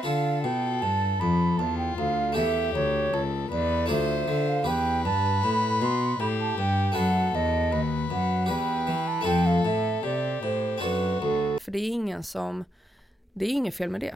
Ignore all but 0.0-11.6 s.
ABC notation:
X:1
M:3/4
L:1/16
Q:1/4=78
K:Ddor
V:1 name="Flute"
f2 g2 a2 b2 a g f2 | e2 ^c4 d2 e3 f | g2 a2 b2 c'2 b a g2 | ^f2 ^d4 f2 g3 a |
g f e2 d2 c2 B2 A2 |]
V:2 name="Violin"
A8 F4 | G4 A2 B2 c4 | B8 G4 | A4 B4 B4 |
A4 G4 ^F4 |]
V:3 name="Harpsichord"
[FA]12 | [A,GA]8 [A,Fd]4 | [GB]12 | [A,^FB]8 [GB]4 |
[A,CA]8 [CDA]4 |]
V:4 name="Harpsichord" clef=bass
D,2 B,,2 G,,2 F,,2 E,,2 D,,2 | E,,2 D,,2 ^C,,2 E,,2 D,,2 D,2 | E,,2 G,,2 A,,2 B,,2 A,,2 G,,2 | ^F,,2 E,,2 ^D,,2 F,,2 E,,2 E,2 |
F,,2 A,,2 C,2 A,,2 ^F,,2 D,,2 |]
V:5 name="Cello" clef=bass
D,2 B,,2 G,,2 F,,2 E,,2 D,,2 | E,,2 D,,2 ^C,,2 E,,2 D,,2 D,2 | E,,2 G,,2 A,,2 B,,2 A,,2 G,,2 | ^F,,2 E,,2 ^D,,2 F,,2 E,,2 E,2 |
F,,2 A,,2 C,2 A,,2 ^F,,2 D,,2 |]